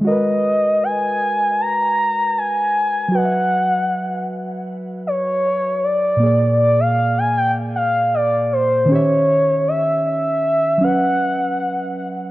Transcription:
<<
  \new Staff \with { instrumentName = "Soft synth lead" } { \time 4/4 \key gis \minor \tempo 4 = 78 dis''4 gis''4 ais''4 gis''4 | fis''2 r8 cis''4 d''8~ | d''8 d''16 eis''8 gis''16 g''8 eis''8 d''8 bis'8 cis''8~ | cis''8 e''8 e''4 fis''4. r8 | }
  \new Staff \with { instrumentName = "Synth keys" } { \time 4/4 \key gis \minor <gis fis' ais' b'>1 | <fis fis' b' dis'' e''>1 | <ais, ais gis' d''>2.~ <ais, ais gis' d''>8 <dis cis' g' e''>8~ | <dis cis' g' e''>2 <fis cis' b' e''>2 | }
>>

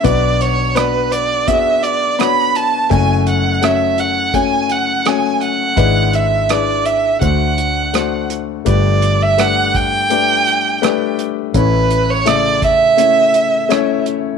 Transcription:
<<
  \new Staff \with { instrumentName = "Violin" } { \time 4/4 \key fis \minor \tempo 4 = 84 d''8 cis''8 b'8 d''8 e''8 d''8 b''8 a''8 | gis''8 fis''8 e''8 fis''8 gis''8 fis''8 gis''8 fis''8~ | fis''8 e''8 d''8 e''8 fis''4. r8 | \key g \lydian d''8. e''16 fis''8 g''2 r8 |
b'8. cis''16 d''8 e''2 r8 | }
  \new Staff \with { instrumentName = "Grand piano" } { \time 4/4 \key fis \minor <b d' fis' b'>4 <b d' fis' d''>4 <b d' fis' gis'>4 <b d' fis' cis''>4 | <a cis' fis' cis''>4 <a cis' fis' cis''>4 <a cis' fis' cis''>4 <a cis' fis' cis''>4 | <gis d' e' b'>4 <gis d' e' b'>4 <a d' fis' c''>4 <a d' fis' c''>4 | \key g \lydian <a d' g' b'>4 <a d' g' b'>4 <a d' g' b'>4 <a d' g' b'>4 |
<a cis' e' cis''>4 <cis a e' e''>4 <a cis' e' cis''>4 <a cis' e' cis''>4 | }
  \new Staff \with { instrumentName = "Grand piano" } { \clef bass \time 4/4 \key fis \minor <b,, b,>1 | <fis,, fis,>1 | <gis,, gis,>2 <d, d>2 | \key g \lydian <g,, g,>1 |
<a,, a,>1 | }
  \new Staff \with { instrumentName = "Fingered electric bass" } { \clef bass \time 4/4 \key fis \minor b,,1 | fis,,1 | gis,,2 d,2 | \key g \lydian g,,1 |
a,,1 | }
  \new DrumStaff \with { instrumentName = "Drums" } \drummode { \time 4/4 <hh bd>8 hh8 <hh ss>8 hh8 <hh bd>8 hh8 <hh ss>8 hh8 | <hh bd>8 hh8 <hh ss>8 hh8 <hh bd>8 hh8 <hh ss>8 hh8 | <hh bd>8 hh8 <hh ss>8 hh8 <hh bd>8 hh8 <hh ss>8 hh8 | <hh bd>8 hh8 <hh ss>8 <hh bd>8 hh8 hh8 <hh ss>8 hh8 |
<hh bd>8 hh8 <hh ss>8 <hh bd>8 hh8 hh8 <hh ss>8 hh8 | }
>>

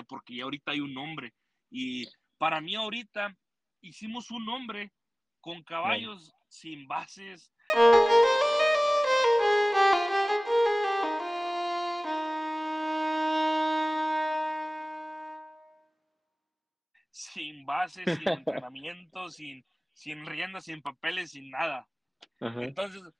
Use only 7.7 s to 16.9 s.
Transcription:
\new Staff \with { instrumentName = "Violin" } { \time 3/4 \key ees \major \tempo 4 = 73 bes16 aes'16 bes'16 c''16 d''16 ees''16 d''8 c''16 bes'16 aes'8 | g'16 f'16 g'16 aes'16 bes'16 aes'16 g'16 ees'16 f'4 | ees'2.~ | ees'2. | }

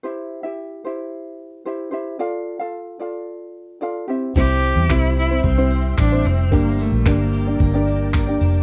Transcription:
<<
  \new Staff \with { instrumentName = "Ambient pad" } { \time 4/4 \key c \major \tempo 4 = 111 r1 | r1 | <c'' e'' g'' e'''>1 | <bes' d'' g'' d'''>1 | }
  \new Staff \with { instrumentName = "Ukulele" } { \time 4/4 \key c \major <e' g' c'' e''>8. <e' g' e''>8. <e' g' c'' e''>4. <e' g' c'' e''>8 <e' g' c'' e''>8 | <f' a' d'' f''>8. <f' a' f''>8. <f' a' d'' f''>4. <f' a' d'' f''>8 <c' e' g' e''>8 | <c' e' g' c''>4 <c' e' g' c''>8. <c' e' c''>8 <c' e' g' c''>4 <c' e' c''>8. | <d' g' bes' d''>4 <d' g' bes' d''>8. <d' g' d''>8 <d' g' bes' d''>4 <d' g' d''>8. | }
  \new Staff \with { instrumentName = "Cello" } { \time 4/4 \key c \major r1 | r1 | g'4 e'8 e'8 c'4 d'8 c'8 | bes8 a8 bes4 r2 | }
  \new Staff \with { instrumentName = "Clean electric guitar" } { \time 4/4 \key c \major r1 | r1 | <g e'>4 c'8 e'8 g8 c'8 g8 c'8 | <g g'>8 bes8 d'8 g'8 bes8 d'8 bes8 d'8 | }
  \new Staff \with { instrumentName = "Fingered electric bass" } { \clef bass \time 4/4 \key c \major r1 | r1 | c,8. e,16 c,4 c,4 a,,8 f,,8 | g,,8. bes,,16 g,,4 g,,4. f,,8 | }
  \new DrumStaff \with { instrumentName = "Drums" } \drummode { \time 4/4 r4 r4 r4 r4 | r4 r4 r4 r4 | <cymc bd>8 tamb8 <hc bd>8 tamb8 bd8 tamb8 <hc bd>8 tamb8 | bd8 tamb8 <hc bd>8 tamb8 bd8 tamb8 <hc bd>8 tamb8 | }
>>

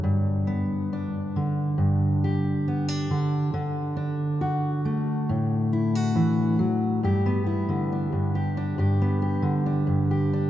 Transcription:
\new Staff \with { instrumentName = "Steel-string acoustic guitar" } { \time 4/4 \key g \major \tempo 4 = 68 << { r8 b8 d'4. g'8 b16 d'8. | r8 d'8 fis'4. e'16 fis'4~ fis'16 | g'16 b16 e'8 d'8 g'16 d'16 g'16 b16 g'8 d'8 g'16 d'16 | } \\ { <g, d>4. d8 g,4. d8 | d4. a8 a,4 e8 fis8 | g,8. d8 g,8. g,8. d8 g,8. | } >> }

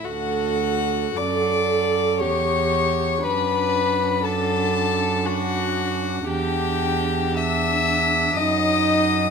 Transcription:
<<
  \new Staff \with { instrumentName = "Violin" } { \time 3/4 \key d \major \tempo 4 = 59 fis''4 d'''4 cis'''4 | b''4 a''4 fis''4 | g''4 e'''4 ees'''4 | }
  \new Staff \with { instrumentName = "Violin" } { \time 3/4 \key d \major fis'4 d''4 cis''4 | b'4 a'4 fis'4 | g'4 e''4 ees''4 | }
  \new Staff \with { instrumentName = "Viola" } { \time 3/4 \key d \major a'4 a'4 g'4 | d'4 d'4 d'4 | d'4 d'4 ees'4 | }
  \new Staff \with { instrumentName = "Cello" } { \clef bass \time 3/4 \key d \major d,4 fis,4 e,4 | fis,2. | e,2 ges,4 | }
>>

